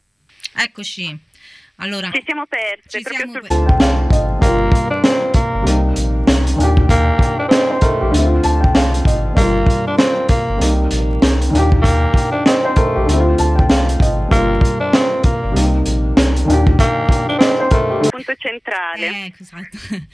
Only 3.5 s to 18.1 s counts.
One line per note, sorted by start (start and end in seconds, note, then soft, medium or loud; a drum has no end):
3.50 3.76 D2 medium
3.50 4.38 D3 medium
3.50 4.40 A3 medium
3.50 4.41 C4 medium
3.50 4.45 F4 medium
3.50 4.44 G4 medium
3.50 3.67 A5 medium
3.66 3.78 G5 medium
3.66 kick medium
3.80 4.07 C2 medium
3.80 4.09 F5 medium
3.80 snare loud
3.80 closed hi-hat medium
4.10 4.37 G#1 medium
4.10 4.40 D#5 medium
4.10 kick loud
4.10 closed hi-hat medium
4.39 4.69 G1 loud
4.39 5.61 G2 medium
4.39 5.62 G3 medium
4.39 4.89 A#3 loud
4.39 kick loud
4.39 closed hi-hat medium
4.44 5.63 A#3 medium
4.44 5.65 F4 medium
4.72 kick loud
4.72 closed hi-hat medium
4.90 5.02 D4 medium
5.04 5.32 C4 medium
5.04 snare loud
5.04 closed hi-hat medium
5.34 5.82 A#3 medium
5.34 kick medium
5.34 closed hi-hat medium
5.54 5.64 G1 medium
5.62 5.92 C2 loud
5.62 6.57 C3 medium
5.62 6.57 G3 medium
5.62 6.58 A#3 medium
5.62 6.59 D#4 medium
5.67 closed hi-hat medium
5.96 6.23 A#1 medium
5.96 closed hi-hat medium
6.27 6.54 C2 medium
6.27 snare loud
6.27 closed hi-hat medium
6.47 closed hi-hat medium
6.56 7.12 D#2 loud
6.56 8.10 A#2 medium
6.56 8.09 D#3 medium
6.60 8.11 D4 medium
6.60 7.52 G4 medium
6.60 closed hi-hat medium
6.77 kick medium
6.89 7.37 A#3 loud
6.89 kick loud
6.89 closed hi-hat medium
7.19 kick loud
7.19 closed hi-hat medium
7.39 7.48 D4 medium
7.49 7.78 C4 medium
7.49 7.69 D#5 medium
7.49 snare loud
7.49 closed hi-hat medium
7.70 7.82 C5 medium
7.81 8.29 A3 medium
7.81 8.00 A#4 medium
7.81 kick medium
7.81 closed hi-hat medium
8.01 8.12 A#1 medium
8.01 8.30 G4 medium
8.11 8.40 D2 loud
8.11 9.33 D3 medium
8.11 9.34 A3 medium
8.11 closed hi-hat medium
8.16 9.36 C4 medium
8.16 8.24 E4 medium
8.25 9.39 F4 medium
8.43 8.71 D2 medium
8.43 8.62 A5 medium
8.43 closed hi-hat medium
8.61 8.73 G5 medium
8.61 kick medium
8.75 9.02 C2 medium
8.75 9.04 F5 medium
8.75 snare loud
8.75 closed hi-hat medium
8.94 closed hi-hat medium
9.05 9.32 G#1 medium
9.05 9.35 D#5 medium
9.05 kick loud
9.05 closed hi-hat medium
9.33 9.63 G1 loud
9.33 10.56 G2 medium
9.33 10.57 G3 medium
9.33 9.84 A#3 loud
9.33 kick loud
9.38 10.58 A#3 medium
9.38 10.60 F4 medium
9.38 closed hi-hat medium
9.66 kick loud
9.66 closed hi-hat medium
9.87 9.97 D4 medium
9.98 10.26 C4 medium
9.98 snare loud
9.98 closed hi-hat medium
10.29 10.76 A#3 medium
10.29 kick medium
10.29 closed hi-hat medium
10.49 10.59 G1 loud
10.57 10.87 C2 loud
10.57 11.51 C3 medium
10.57 11.52 G3 medium
10.57 11.53 A#3 medium
10.57 11.53 D#4 medium
10.61 closed hi-hat medium
10.91 11.18 A#1 medium
10.91 closed hi-hat medium
11.22 11.49 C2 medium
11.22 snare loud
11.22 closed hi-hat medium
11.42 closed hi-hat medium
11.50 12.07 D#2 loud
11.50 13.04 A#2 medium
11.50 13.03 D#3 medium
11.55 13.06 D4 medium
11.55 12.46 G4 medium
11.55 closed hi-hat medium
11.72 kick medium
11.82 12.30 A#3 loud
11.82 kick loud
11.82 closed hi-hat medium
12.14 kick loud
12.14 closed hi-hat medium
12.32 12.43 D4 medium
12.46 12.74 C4 medium
12.46 12.64 D#5 medium
12.46 snare loud
12.46 closed hi-hat medium
12.65 12.76 C5 medium
12.76 13.24 A3 medium
12.76 12.95 A#4 medium
12.76 kick medium
12.76 closed hi-hat medium
12.96 13.06 A#1 medium
12.96 13.25 G4 medium
13.06 13.35 D2 loud
13.06 14.28 D3 medium
13.06 14.29 A3 medium
13.06 closed hi-hat medium
13.11 14.30 C4 medium
13.11 13.19 E4 medium
13.20 14.34 F4 medium
13.38 13.66 D2 medium
13.38 13.57 A5 medium
13.38 closed hi-hat medium
13.56 13.68 G5 medium
13.56 kick medium
13.70 13.97 C2 medium
13.70 13.99 F5 medium
13.70 snare loud
13.70 closed hi-hat medium
13.89 closed hi-hat medium
14.00 14.27 G#1 medium
14.00 14.30 D#5 medium
14.00 kick loud
14.00 closed hi-hat medium
14.28 14.58 G1 loud
14.28 15.51 G2 medium
14.28 15.52 G3 medium
14.28 14.79 A#3 loud
14.28 kick loud
14.32 15.53 A#3 medium
14.32 15.55 F4 medium
14.32 closed hi-hat medium
14.61 kick loud
14.61 closed hi-hat medium
14.80 14.91 D4 medium
14.93 15.22 C4 medium
14.93 snare loud
14.93 closed hi-hat medium
15.23 15.72 A#3 medium
15.23 kick medium
15.23 closed hi-hat medium
15.44 15.54 G1 medium
15.52 16.46 C3 medium
15.52 16.47 G3 medium
15.52 16.48 A#3 medium
15.52 16.48 D#4 medium
15.56 15.82 C2 loud
15.56 closed hi-hat medium
15.86 16.13 A#1 medium
15.86 closed hi-hat medium
16.17 16.44 C2 medium
16.17 snare loud
16.17 closed hi-hat medium
16.36 closed hi-hat medium
16.45 16.75 D#2 loud
16.45 17.99 A#2 medium
16.45 17.98 D#3 medium
16.50 18.01 D4 medium
16.50 17.41 G4 medium
16.50 closed hi-hat medium
16.67 kick loud
16.79 17.26 A#3 loud
16.79 kick loud
16.79 closed hi-hat medium
17.09 kick loud
17.09 closed hi-hat medium
17.29 17.38 D4 medium
17.38 17.67 C4 loud
17.38 17.59 D#5 medium
17.38 snare loud
17.38 closed hi-hat medium
17.60 17.71 C5 medium
17.71 18.10 A3 medium
17.71 17.90 A#4 medium
17.71 kick medium
17.71 closed hi-hat medium
17.90 18.10 G4 medium
18.00 18.10 D3 medium
18.00 18.10 A3 medium
18.00 closed hi-hat medium
18.05 18.10 C4 medium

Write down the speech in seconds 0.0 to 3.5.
Eccoci. Allora, ci siamo persi ci proprio sul per...